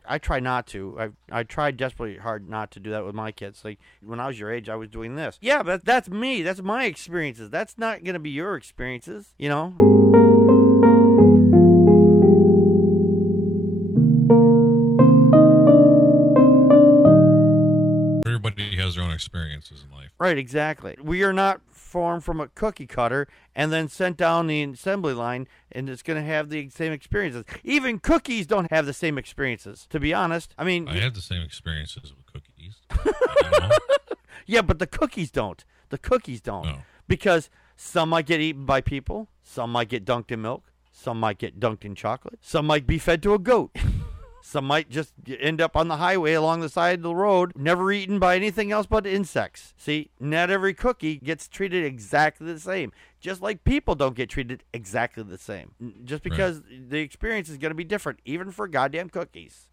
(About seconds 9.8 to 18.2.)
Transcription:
9.80 10.26 G#2 soft
9.80 10.13 G#3 medium
9.80 10.16 A#3 medium
9.80 10.51 C4 medium
9.80 10.27 G4 soft
9.80 10.16 G#4 medium
9.80 10.14 A#4 medium
9.80 10.49 C5 loud
10.14 10.48 A#3 medium
10.14 10.50 A#4 medium
10.49 10.66 C4 medium
10.49 10.64 C5 medium
10.83 11.17 A#3 medium
10.83 11.19 A#4 medium
11.18 12.19 G2 soft
11.18 11.54 F3 soft
11.18 11.36 G#3 medium
11.18 12.19 B3 medium
11.18 11.34 G#4 medium
11.53 11.87 F3 medium
11.53 11.89 F4 medium
11.87 12.21 G#3 medium
11.87 12.20 G#4 medium
12.22 13.23 G3 medium
12.22 13.22 G4 medium
13.95 14.98 C3 soft
13.95 14.98 D#3 soft
13.95 14.30 A#3 medium
14.30 14.95 A#3 medium
14.30 15.01 A#4 medium
14.99 15.30 C3 soft
14.99 15.30 D#3 soft
14.99 15.31 A#3 soft
14.99 15.32 C4 medium
14.99 15.35 C5 medium
15.33 15.66 D#4 medium
15.33 15.65 D#5 medium
15.67 16.34 D4 medium
15.67 16.39 D5 medium
16.36 16.70 C4 medium
16.36 16.72 C5 medium
16.71 17.04 D4 medium
16.71 17.07 D5 medium
17.05 18.23 A#2 medium
17.05 18.23 D#3 soft
17.05 18.23 G3 medium
17.05 18.06 D#4 medium
17.05 18.05 D#5 medium

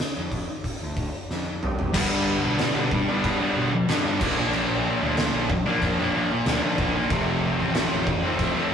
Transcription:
0.00 snare medium
0.17 0.43 F2 medium
0.32 kick medium
0.32 open hi-hat soft
0.64 kick medium
0.64 open hi-hat soft
0.82 1.08 D2 medium
0.97 kick medium
0.97 open hi-hat soft
1.30 1.59 F2 medium
1.30 snare medium
1.63 1.92 G2 medium
1.63 mid tom medium
1.79 floor tom medium
1.93 2.58 G2 medium
1.93 2.34 G2 loud
1.93 2.58 D3 medium
1.93 2.44 G3 loud
1.93 2.42 B3 medium
1.93 2.42 D4 loud
1.93 kick loud
1.93 crash loud
1.93 crash medium
2.42 2.70 B2 medium
2.42 2.59 G3 medium
2.42 2.59 B3 medium
2.42 2.61 D4 medium
2.59 3.24 G2 medium
2.59 2.90 D3 medium
2.59 2.91 G3 medium
2.59 2.92 B3 medium
2.59 2.92 D4 loud
2.59 snare loud
2.59 crash medium
2.76 3.02 B2 medium
2.91 muted distorted electric guitar stroke soft
2.91 kick medium
3.08 3.41 G3 medium
3.08 3.40 B3 medium
3.08 3.39 D4 medium
3.24 3.37 G3 medium
3.24 kick medium
3.24 crash medium
3.40 3.56 G3 medium
3.40 3.56 B3 medium
3.40 3.57 D4 medium
3.56 3.83 B2 medium
3.56 3.72 D3 medium
3.56 3.71 G3 medium
3.56 3.71 B3 medium
3.56 3.71 D4 medium
3.72 muted distorted electric guitar stroke medium
3.88 4.19 G2 medium
3.88 4.19 D3 medium
3.88 4.20 G3 medium
3.88 4.20 B3 medium
3.88 4.20 D4 loud
3.88 snare loud
3.88 crash medium
4.05 4.18 G2 medium
4.20 4.87 A#1 loud
4.20 4.52 A#2 loud
4.20 4.39 F3 loud
4.20 4.37 A#3 loud
4.20 4.36 D4 loud
4.20 kick loud
4.20 crash loud
4.37 4.53 F3 medium
4.37 4.53 A#3 medium
4.37 4.54 D4 medium
4.53 5.16 A#2 medium
4.53 5.03 F3 medium
4.53 5.01 A#3 medium
4.53 5.00 D4 medium
4.53 crash medium
5.01 5.28 D2 medium
5.01 5.18 F3 medium
5.01 5.18 A#3 medium
5.01 5.18 D4 medium
5.17 5.49 A#2 medium
5.17 5.50 F3 loud
5.17 5.50 A#3 medium
5.17 5.50 D4 loud
5.17 snare loud
5.17 crash medium
5.34 5.61 A#1 medium
5.50 muted distorted electric guitar stroke medium
5.50 kick medium
5.66 6.00 F3 medium
5.66 5.99 A#3 medium
5.66 5.97 D4 medium
5.82 6.08 F2 loud
5.82 kick medium
5.82 crash medium
5.98 6.15 F3 medium
5.98 6.15 A#3 medium
5.98 6.16 D4 medium
6.15 6.46 A#2 medium
6.15 6.31 F3 medium
6.15 6.31 A#3 medium
6.15 6.30 D4 medium
6.32 muted distorted electric guitar stroke medium
6.46 6.60 D2 loud
6.46 6.78 A#2 medium
6.46 6.79 F3 medium
6.46 6.80 A#3 medium
6.46 6.81 D4 loud
6.46 snare loud
6.46 crash medium
6.78 7.05 A#1 loud
6.78 7.09 A#2 medium
6.78 6.96 F3 medium
6.78 6.95 A#3 medium
6.78 6.94 D4 medium
6.78 kick loud
6.95 7.10 F3 medium
6.95 7.10 A#3 medium
6.95 7.09 D4 medium
7.10 7.50 F1 loud
7.10 7.73 F2 medium
7.10 7.74 C3 loud
7.10 7.60 F3 loud
7.10 7.59 A3 loud
7.10 7.59 C4 loud
7.10 kick loud
7.10 crash medium
7.59 7.85 A1 medium
7.59 7.74 F3 medium
7.59 7.75 A3 medium
7.59 7.76 C4 medium
7.75 8.39 F2 medium
7.75 8.07 C3 medium
7.75 8.07 F3 medium
7.75 8.07 A3 loud
7.75 8.09 C4 loud
7.75 snare loud
7.75 crash medium
7.91 8.17 A1 medium
8.07 muted distorted electric guitar stroke soft
8.07 kick medium
8.23 8.56 F3 medium
8.23 8.55 A3 medium
8.23 8.54 C4 medium
8.39 8.52 F2 medium
8.39 kick medium
8.39 crash medium
8.55 8.71 F3 medium
8.55 8.72 A3 medium
8.55 8.73 C4 medium

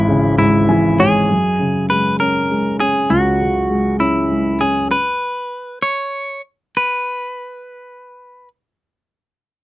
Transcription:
0.00 1.26 G#1 medium
0.00 0.38 G#2 medium
0.00 0.09 C#3 medium
0.00 0.69 E3 medium
0.00 0.37 E4 medium
0.09 1.26 C#3 medium
0.38 0.98 G#2 medium
0.38 1.01 E4 medium
0.69 1.27 E3 medium
0.69 0.97 G#5 medium
0.99 1.29 G#2 medium
0.99 1.89 G#4 medium
0.99 1.27 C#5 medium
1.29 3.06 F#2 medium
1.59 2.76 C#3 soft
1.90 2.49 G#3 soft
1.90 2.20 B4 medium
2.20 2.79 C#4 soft
2.20 2.80 A#4 medium
2.50 3.66 G#3 soft
2.80 3.97 C#4 soft
2.80 3.11 G#4 medium
3.10 4.86 C#2 medium
3.10 4.00 F#4 medium
3.41 4.57 C#3 soft
3.70 4.29 G#3 soft
4.00 4.59 C#4 soft
4.00 4.62 E4 medium
4.30 4.88 G#3 soft
4.60 4.89 C#4 medium
4.60 4.91 G#4 medium
4.91 5.82 B4 medium
5.82 6.41 C#5 medium
6.77 8.48 B4 medium

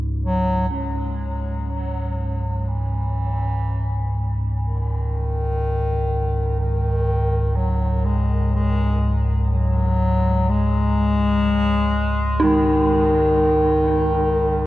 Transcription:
0.00 0.69 C#2 medium
0.00 0.69 G#2 medium
0.00 0.71 F#4 medium
0.24 0.75 F#3 loud
0.70 14.66 C#2 medium
0.70 14.66 G#2 medium
0.70 1.72 G#3 loud
0.70 6.58 C#4 soft
1.70 2.70 F#3 loud
2.68 4.36 E3 loud
4.64 6.54 D#3 loud
6.59 7.57 D#3 medium
7.56 8.07 F#3 medium
8.05 8.53 G#3 loud
8.55 9.19 G#3 loud
9.53 10.50 F#3 loud
10.49 12.44 G#3 loud
12.40 14.66 D#3 medium
12.40 14.66 D#4 medium

